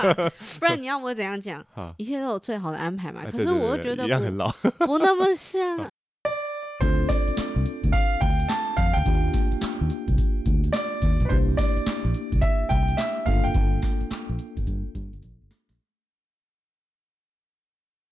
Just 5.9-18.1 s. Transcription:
6.25 grand piano D5
6.81 fingered electric bass D2, tine electric piano C4 D4 F4 A4, grand piano C5, kick, closed hi-hat
7.09 grand piano D5, kick, snare, closed hi-hat
7.28 muted fingered electric bass stroke, closed hi-hat
7.37 muted fingered electric bass stroke, snare, clap, closed hi-hat
7.56 fingered electric bass C2
7.66 closed hi-hat
7.84 fingered electric bass D2, kick, closed hi-hat
7.92 grand piano F5, kick, closed hi-hat
8.21 fingered electric bass D2, grand piano G5, kick, closed hi-hat
8.40 closed hi-hat
8.48 grand piano A5, snare, clap, closed hi-hat
8.77 fingered electric bass F2, grand piano F5, kick, closed hi-hat
8.93 fingered electric bass D2, grand piano G5, closed hi-hat
9.05 fingered electric bass D#2, tine electric piano A#3 D4 F4 G4, kick, closed hi-hat
9.33 kick, snare, closed hi-hat
9.52 muted fingered electric bass stroke, closed hi-hat
9.61 muted fingered electric bass stroke, snare, clap, closed hi-hat
9.81 fingered electric bass D#2
9.90 closed hi-hat
10.08 fingered electric bass C2, kick, closed hi-hat
10.18 kick, closed hi-hat
10.46 fingered electric bass D2, kick, closed hi-hat
10.64 closed hi-hat
10.73 grand piano D5, snare, clap, closed hi-hat
11.02 fingered electric bass D#2, kick, closed hi-hat
11.20 fingered electric bass B1, closed hi-hat
11.25 grand piano B4 C5
11.30 fingered electric bass C2, tine electric piano A#3 D4 E4 G4, kick, closed hi-hat
11.57 grand piano D5, kick, snare, closed hi-hat
11.77 muted fingered electric bass stroke, closed hi-hat
11.86 muted fingered electric bass stroke, snare, clap, closed hi-hat
12.04 fingered electric bass A#1
12.14 closed hi-hat
12.32 fingered electric bass C2, kick, closed hi-hat
12.41 grand piano E5, kick, closed hi-hat
12.69 fingered electric bass C2, grand piano G5, kick, closed hi-hat
12.88 closed hi-hat
12.97 grand piano E5, snare, clap, closed hi-hat
13.26 fingered electric bass G1, tine electric piano A#3 D4 F4 A4, grand piano F5, kick, closed hi-hat
13.44 fingered electric bass F#1, grand piano G5, closed hi-hat
13.54 fingered electric bass G1, kick, closed hi-hat
13.82 kick, snare, closed hi-hat
14.01 muted fingered electric bass stroke, closed hi-hat
14.11 muted fingered electric bass stroke, snare, clap, closed hi-hat
14.29 fingered electric bass A#1
14.39 closed hi-hat
14.57 fingered electric bass G1, kick, closed hi-hat
14.67 fingered electric bass G2, kick, closed hi-hat
14.95 fingered electric bass G2, kick, closed hi-hat
15.13 fingered electric bass G1, closed hi-hat
15.23 fingered electric bass A#1, kick, closed hi-hat
15.42 fingered electric bass G1
15.51 snare, closed hi-hat
15.69 fingered electric bass A#1, snare, closed hi-hat

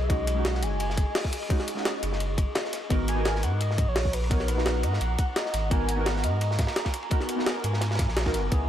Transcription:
Already playing: sub bass B1, synth stab G#3 C#4 D#4 F#4, ambient pad G#4 D#5
0.04 soft synth lead E5
0.09 synth stab G#3 C#4 D#4 F#4, soft synth lead D#5, kick, closed hi-hat, ride
0.27 closed hi-hat, ride
0.34 synth stab G#3 C#4 D#4
0.39 synth stab F#4
0.45 soft synth lead F#5, snare, closed hi-hat, ride
0.54 snare
0.63 sub bass F#1, soft synth lead G#5, closed hi-hat, ride
0.80 closed hi-hat, ride
0.90 snare
0.97 kick, closed hi-hat, ride
1.15 snare, closed hi-hat, open hi-hat
1.24 kick, snare
1.33 closed hi-hat, ride
1.42 ride
1.49 synth stab G#3 C#4 D#4 F#4, kick, closed hi-hat, ride
1.60 snare, ride
1.68 closed hi-hat, ride
1.75 synth stab G#3 C#4 D#4, snare
1.79 synth stab F#4
1.85 snare, closed hi-hat, ride
2.03 sub bass F#1, closed hi-hat, ride
2.13 snare
2.20 closed hi-hat, ride
2.38 kick, closed hi-hat, ride
2.55 snare, closed hi-hat, ride
2.65 snare
2.73 snare, closed hi-hat, ride
2.89 sub bass G#1, synth stab B3 D#4 F#4 A#4, ambient pad F#5 A#5, kick, closed hi-hat, ride
3.08 soft synth lead G#5, closed hi-hat, ride
3.15 synth stab B3 D#4 F#4
3.20 synth stab A#4
3.25 snare, closed hi-hat, ride
3.35 snare
3.43 sub bass G#2, soft synth lead F#5, closed hi-hat, ride
3.61 soft synth lead D#5, closed hi-hat, ride
3.71 snare
3.78 kick, closed hi-hat, ride
3.88 sub bass A#1, soft synth lead C#5
3.96 snare, closed hi-hat, open hi-hat
4.05 kick, snare
4.13 soft synth lead B4, closed hi-hat, ride
4.24 ride
4.30 synth stab B3 D#4 F#4 A#4, soft synth lead C#5, kick, closed hi-hat, ride
4.40 snare, ride
4.48 soft synth lead B4, closed hi-hat, ride
4.56 synth stab B3 D#4 F#4, snare
4.60 synth stab A#4
4.66 snare, closed hi-hat, ride
4.83 sub bass G#2, soft synth lead D#5, closed hi-hat, ride
4.93 snare
5.01 sub bass A#1, soft synth lead F#5, closed hi-hat, ride
5.19 kick, closed hi-hat, ride
5.36 soft synth lead D#5, snare, closed hi-hat, ride
5.46 snare
5.54 sub bass G#1, snare, closed hi-hat, ride
5.70 synth stab B3 D#4 F#4 A#4, soft synth lead G#5, ambient pad G#5, kick, closed hi-hat, ride
5.89 closed hi-hat, ride
5.96 synth stab B3 D#4 F#4
6.00 synth stab A#4
6.06 soft synth lead F#5, snare, closed hi-hat, ride
6.16 snare
6.23 sub bass G#2, soft synth lead D#5, closed hi-hat, ride
6.41 closed hi-hat, ride
6.51 snare
6.59 kick, snare, closed hi-hat, ride
6.67 snare, ride
6.76 snare, closed hi-hat, ride
6.85 kick, snare, ride
6.94 closed hi-hat, ride
7.03 ride
7.10 synth stab B3 D#4 F#4 A#4, kick, closed hi-hat, ride
7.21 snare, ride
7.29 closed hi-hat, ride
7.36 synth stab B3 D#4 F#4, snare
7.41 synth stab A#4
7.46 snare, closed hi-hat, ride
7.64 sub bass G#2, closed hi-hat, ride
7.73 snare
7.81 snare, closed hi-hat, ride
7.91 snare, ride
7.95 snare, ride
7.99 kick, snare, closed hi-hat, ride
8.08 sub bass A#1, snare
8.17 snare, closed hi-hat, ride
8.21 snare, ride
8.25 synth stab B3 D#4 F#4 A#4, kick, snare, ride
8.34 sub bass F#1, snare, closed hi-hat, ride
8.51 sub bass C#2, synth stab B3 D#4 E4 G#4, kick, closed hi-hat, ride

